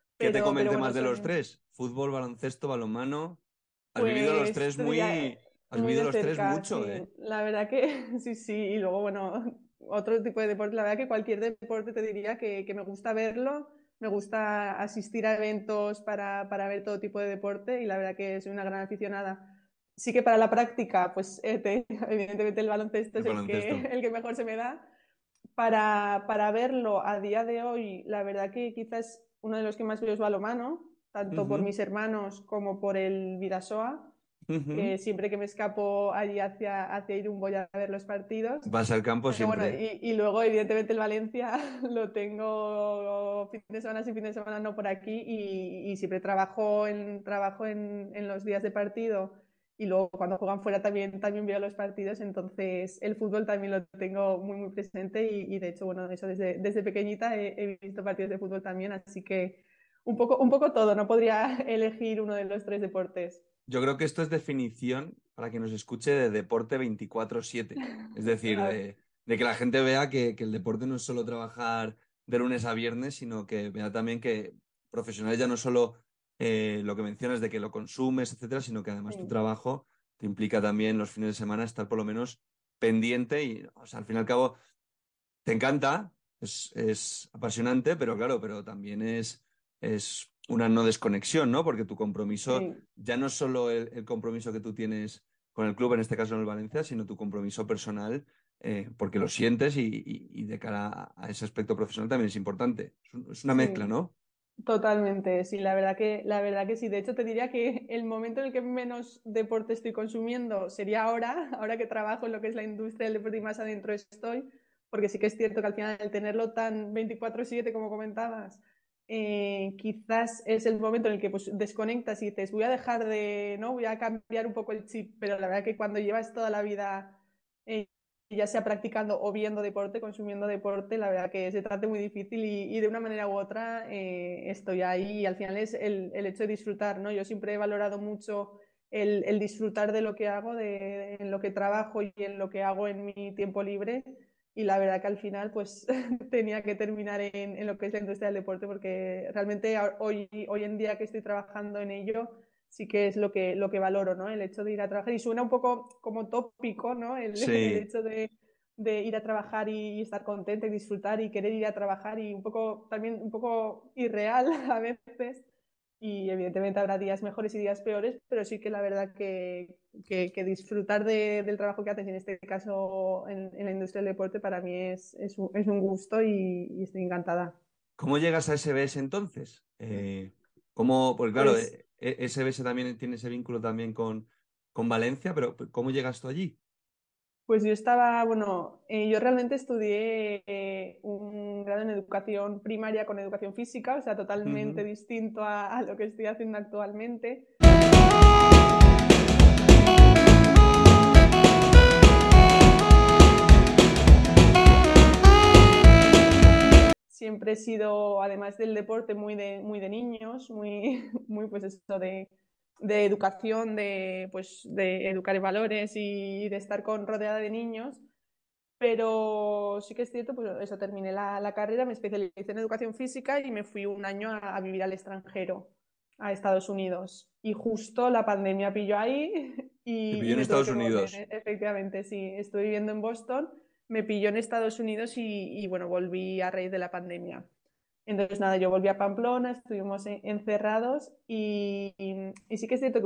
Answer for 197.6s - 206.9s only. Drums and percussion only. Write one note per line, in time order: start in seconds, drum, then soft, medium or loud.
197.63 kick loud
197.63 snare soft
197.63 ride medium
197.81 snare soft
197.81 ride medium
197.92 snare loud
197.92 ride medium
198.10 ride medium
198.22 kick loud
198.22 snare soft
198.22 ride medium
198.40 ride medium
198.52 snare loud
198.52 ride medium
198.69 ride medium
198.81 kick loud
198.81 ride medium
198.99 ride medium
199.10 snare loud
199.10 ride medium
199.28 snare soft
199.28 ride medium
199.39 kick loud
199.39 snare soft
199.39 ride medium
199.57 ride medium
199.69 kick medium
199.69 snare loud
199.69 ride loud
199.86 ride medium
199.98 kick loud
199.98 ride medium
200.16 snare soft
200.16 ride medium
200.27 snare loud
200.27 ride medium
200.44 ride medium
200.56 kick loud
200.56 ride medium
200.74 ride medium
200.85 snare loud
200.85 ride medium
201.03 ride medium
201.14 kick loud
201.14 snare soft
201.14 ride medium
201.32 ride medium
201.44 snare loud
201.44 ride medium
201.62 snare soft
201.62 ride medium
201.73 kick loud
201.73 snare soft
201.73 ride medium
201.91 ride medium
202.02 kick medium
202.02 snare loud
202.02 ride loud
202.21 ride medium
202.31 kick loud
202.31 ride medium
202.49 snare soft
202.49 ride medium
202.61 snare loud
202.61 ride loud
202.79 ride medium
202.91 kick loud
202.91 ride medium
203.08 ride medium
203.20 snare loud
203.20 ride medium
203.38 ride medium
203.49 kick loud
203.49 snare soft
203.49 ride medium
203.67 ride medium
203.78 snare loud
203.78 ride medium
203.96 snare soft
203.96 ride medium
204.07 kick loud
204.07 ride medium
204.25 ride medium
204.37 kick medium
204.37 snare loud
204.37 ride medium
204.54 ride medium
204.66 kick loud
204.66 ride medium
204.84 ride medium
204.96 snare loud
204.96 ride medium
205.13 ride medium
205.25 kick loud
205.25 ride medium
205.43 ride medium
205.54 snare loud
205.54 ride loud
205.73 ride medium
205.84 kick loud
205.84 ride medium
206.02 snare soft
206.02 ride medium
206.13 snare loud
206.13 ride medium
206.31 snare soft
206.31 ride medium
206.42 kick loud
206.42 ride medium
206.60 ride medium
206.72 kick medium
206.72 snare loud
206.72 ride medium
206.89 ride medium